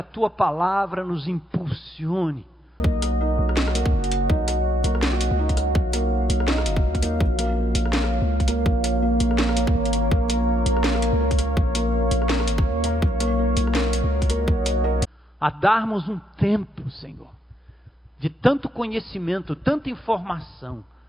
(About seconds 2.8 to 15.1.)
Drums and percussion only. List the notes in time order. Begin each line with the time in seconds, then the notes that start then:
2.84 kick
3.02 cross-stick, closed hi-hat
3.49 cross-stick
3.57 snare
3.68 cross-stick
3.75 closed hi-hat
3.86 kick
4.04 closed hi-hat
4.12 closed hi-hat
4.30 kick
4.48 cross-stick, closed hi-hat
4.84 closed hi-hat
4.95 cross-stick
5.03 snare
5.13 cross-stick
5.21 closed hi-hat
5.49 kick, closed hi-hat
5.57 cross-stick, closed hi-hat
5.75 kick
5.93 cross-stick, closed hi-hat
6.30 closed hi-hat
6.40 cross-stick
6.48 snare
6.58 cross-stick
6.66 closed hi-hat
6.76 kick
6.95 kick, closed hi-hat
7.02 closed hi-hat
7.20 kick
7.39 cross-stick, closed hi-hat
7.75 closed hi-hat
7.85 cross-stick
7.93 snare
8.04 cross-stick
8.40 kick, closed hi-hat
8.48 cross-stick, closed hi-hat
8.66 kick
8.84 cross-stick, closed hi-hat
9.20 closed hi-hat
9.31 cross-stick
9.38 snare
9.49 cross-stick
9.57 closed hi-hat
9.67 kick
9.86 closed hi-hat
9.93 closed hi-hat
10.11 kick
10.30 cross-stick, closed hi-hat
10.66 closed hi-hat
10.77 cross-stick
10.84 snare
10.95 cross-stick
11.02 closed hi-hat
11.31 kick, closed hi-hat
11.39 cross-stick, closed hi-hat
11.57 kick
11.75 cross-stick, closed hi-hat
12.11 closed hi-hat
12.22 cross-stick
12.29 snare
12.40 cross-stick
12.48 closed hi-hat
12.58 kick
12.84 closed hi-hat
13.02 kick
13.20 cross-stick, closed hi-hat
13.57 closed hi-hat
13.67 cross-stick
13.75 snare
13.93 closed hi-hat
14.22 kick, closed hi-hat
14.30 cross-stick, closed hi-hat
14.48 kick
14.66 cross-stick, closed hi-hat
15.02 closed hi-hat